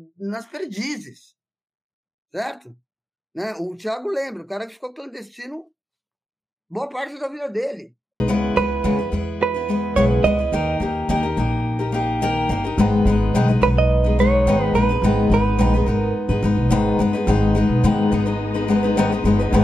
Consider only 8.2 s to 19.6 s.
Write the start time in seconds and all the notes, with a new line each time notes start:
8.27 C#2 C#3 G#3 B3 E4 B4
8.56 C#2 G#3 B3 B4
8.84 E2 C#3 G#3 B3 E4 B4
8.98 B3 E4 B4
9.12 E2 G#3 B3 E4 B4
9.43 B4
9.54 B3 E4 B4
9.69 G#3 B3 E4 B4
9.96 B1 C#3 G#3 B3 E4 B4 C#5
10.24 C#2 G#3 B3 E4 B4 D#5
10.39 B3 E4 B4
10.52 D#2 D#3 A#3 D#4 G4 A#4
10.80 D#2 A#3 D#4 G4 A#4
11.09 D#2 D#3 A#3 D#4 G4 A#4
11.23 D#4 G4 A#4
11.37 A#1 A#3 D#4 G4 A#4
11.79 D#4 G4 A#4
11.92 A#3 D#4 G4 A#4
12.22 D#3 A#3 D#4 G4 A#4
12.49 G1 A#3 D#4 G4 A#4
12.64 D#4 G4 A#4
12.78 G#1 G#2 D#3 G#3 B3 D#4 B4
13.05 G#1 G#3 B3 D#4
13.09 B4
13.34 B1 G#2 D#3 G#3 B3 D#4 B4
13.48 G#3 B3 D#4 B4
13.62 B1 G#3 B3 D#4 B4
13.78 D#5
14.04 G#3 B3 D#4 B4
14.19 G#3 B3 D#4 B4 C#5
14.46 G#1 G#2 D#3 G#3 B3 D#4 B4
14.64 B4
14.74 A#1 G#3 B3 D#4 B4
14.89 G#3 B3 D#4 B4
15.02 G#1 G#2 D#3 G#3 B3 D#4 B4
15.30 G#1 G#3 B3 D#4 B4
15.34 B4
15.58 A#1 G#2 D#3 G#3 B3 D#4 B4
15.74 G#3 B3 D#4 B4
15.86 G#1 G#3 B3 D#4 A#4 B4
16.29 G#2 G#3 B3 D#4 B4
16.42 G#1 G#3 B3 D#4 B4
16.57 B1
16.70 G#1 G#2 D#3 G#3 B3 D#4 B4
16.99 G1 G#3 B3 D#4 B4
17.13 G#3 B3 D#4 B4
17.27 G#1 G#2 D#3 G#3 B3 D#4 B4
17.55 G#3 B3 D#4 B4
17.69 B1
17.83 G#2 D#3 G#3 B3 D#4 B4
18.12 G#1 G#3 B3 D#4 B4
18.26 G#3 B3 D#4 B4
18.54 G#3 B3 D#4 B4
18.68 G#3 B3 D#4 B4
18.83 G#3 B3 D#4 B4
18.97 G#2 D#3 G#3 B3 D#4 B4
19.12 G#3 B3 D#4 B4
19.24 G1 G#3 B3 D#4
19.28 B4
19.39 G#3 B3 D#4 B4
19.52 G#1 G#2 D#3 G#3 B3 C#4 D#4 B4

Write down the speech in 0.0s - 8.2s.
nas perdizes, certo? Né? O Tiago lembra, o cara que ficou clandestino boa parte da vida dele,